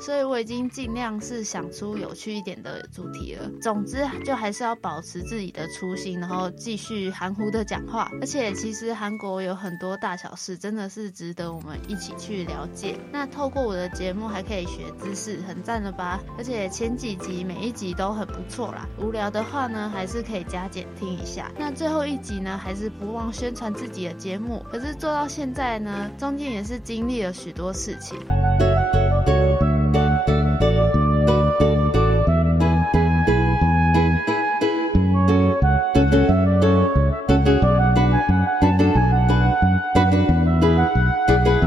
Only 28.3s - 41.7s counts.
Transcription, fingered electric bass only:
28.30 28.80 F#1 medium
28.93 29.20 F#1 medium
29.27 29.53 C#2 medium
29.61 30.14 D2 medium
30.27 30.54 D2 medium
30.60 30.87 A1 medium
30.94 31.47 D2 loud
31.60 31.87 D2 medium
31.94 32.21 A1 medium
32.27 32.81 E2 loud
32.94 33.21 E2 medium
33.27 33.54 B1 medium
33.61 34.15 E2 loud
34.95 35.48 F#2 loud
35.62 35.75 C#2 medium
35.95 36.22 C#2 medium
36.29 36.82 F#2 loud
36.95 37.09 C#2 medium
37.29 37.55 C#2 medium
37.62 38.15 B1 loud
38.29 38.42 F#2 loud
38.62 38.89 F#2 medium
38.95 39.49 B1 loud
39.62 39.76 F#2 medium
39.95 40.22 F#2 medium
40.29 40.82 E2 loud
40.95 41.09 B1 medium
41.28 41.55 B1 medium
41.62 41.66 E2 loud

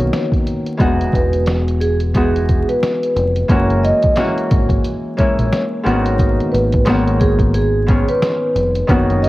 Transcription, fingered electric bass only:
0.80 1.06 E1 loud
1.13 2.64 E1 loud
3.16 3.42 F1 medium
3.50 3.91 F#1 loud
4.51 4.77 G#1 medium
5.39 5.49 A#1 medium
5.86 6.38 G#1 loud
6.53 8.04 G#1 loud
8.55 8.81 F1 medium
8.89 9.28 F#1 loud

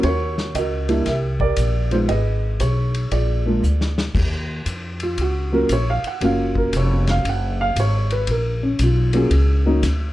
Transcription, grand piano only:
0.04 0.56 F#4 medium
0.04 0.56 A#4 medium
0.04 0.52 C#5 medium
0.55 1.04 F#4 medium
0.55 1.04 A#4 medium
0.55 1.03 D#5 medium
0.89 1.05 G3 medium
0.89 1.05 A#3 medium
0.89 1.05 D4 medium
0.89 1.05 E4 medium
1.06 1.41 G4 medium
1.06 1.41 A#4 medium
1.06 1.14 E5 medium
1.41 2.06 G4 medium
1.41 2.06 A#4 medium
1.41 1.94 D5 medium
1.91 2.07 G#3 medium
1.91 2.08 B3 soft
1.91 2.08 D#4 soft
1.91 2.08 F4 medium
1.91 1.97 C5 medium
2.09 2.60 G#4 medium
2.09 3.09 B4 medium
2.09 2.62 D#5 medium
2.61 3.09 G#4 medium
2.61 3.14 C#5 medium
3.12 3.46 F4 soft
3.12 4.12 G#4 soft
3.12 3.94 D5 medium
3.46 3.62 G#3 medium
3.46 3.62 A#3 medium
3.46 3.62 D4 soft
3.46 3.62 F4 medium
5.03 5.19 F4 medium
5.21 5.53 F#4 medium
5.52 5.68 F#3 medium
5.52 5.68 A#3 medium
5.52 5.68 C#4 medium
5.52 5.69 F4 medium
5.52 5.70 A#4 medium
5.73 5.88 C#5 medium
5.90 6.05 F5 medium
6.07 6.23 F#5 medium
6.21 7.66 F#3 medium
6.21 7.66 A#3 medium
6.21 7.66 C#4 medium
6.21 7.66 F4 medium
6.21 6.56 F5 medium
6.57 6.74 A#4 medium
6.77 7.08 C#5 medium
7.10 7.26 F5 medium
7.29 7.60 F#5 medium
7.61 7.77 F5 medium
7.80 8.11 C#5 medium
8.12 8.28 B4 medium
8.30 8.62 A#4 medium
8.63 8.80 C#4 medium
8.83 9.13 F4 medium
9.13 9.29 F#3 medium
9.13 9.29 A#3 medium
9.13 9.30 C#4 medium
9.13 9.30 F4 medium
9.13 9.63 G#4 medium
9.66 9.81 F#3 medium
9.66 9.81 A#3 medium
9.66 9.82 C#4 medium
9.66 9.82 D#4 medium

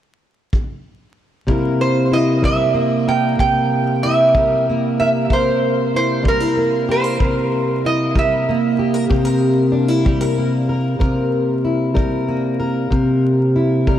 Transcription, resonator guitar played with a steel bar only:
1.81 2.13 C5 medium
2.13 2.45 D#5 medium
2.45 3.08 E5 medium
3.09 3.39 G5 medium
3.40 4.03 G5 loud
4.03 4.98 E5 medium
5.00 5.08 E5 medium
5.33 5.95 C5 medium
5.96 6.24 C5 medium
6.28 6.86 A#4 medium
6.91 7.81 C5 medium
7.86 8.18 D#5 medium
8.19 8.84 E5 medium

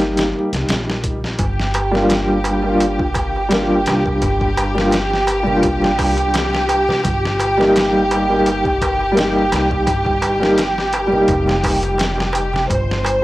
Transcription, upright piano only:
0.00 1.36 G3 medium
0.00 1.37 A#3 medium
0.00 1.39 D#4 medium
0.00 1.41 G4 medium
1.91 2.59 G3 medium
1.91 2.60 A#3 medium
1.91 2.60 D4 medium
1.96 2.61 F4 medium
2.63 2.94 G3 medium
2.63 2.94 A#3 medium
2.63 2.95 D4 medium
2.68 2.96 F4 medium
3.49 4.70 G3 medium
3.49 4.72 A#3 medium
3.55 4.74 D4 medium
3.55 4.75 F4 medium
4.75 4.93 G3 medium
4.75 4.94 A#3 medium
4.75 4.95 D4 medium
4.80 4.96 F4 medium
5.43 7.01 G3 medium
5.43 7.02 A#3 medium
5.50 7.04 D4 medium
5.50 7.06 F4 medium
7.57 8.24 G3 medium
7.57 8.25 A#3 medium
7.57 8.26 D#4 medium
7.62 8.27 G4 medium
8.29 8.59 G3 medium
8.29 8.59 A#3 medium
8.29 8.60 D#4 medium
8.33 8.61 G4 medium
9.12 10.34 G3 medium
9.12 10.36 A#3 medium
9.18 10.38 D#4 medium
9.18 10.39 G4 medium
10.40 10.58 G3 medium
10.40 10.59 A#3 medium
10.40 10.59 D#4 medium
10.44 10.60 G4 medium
11.07 12.65 G3 medium
11.07 12.67 A#3 medium
11.13 12.68 D#4 medium
11.13 12.70 G4 medium

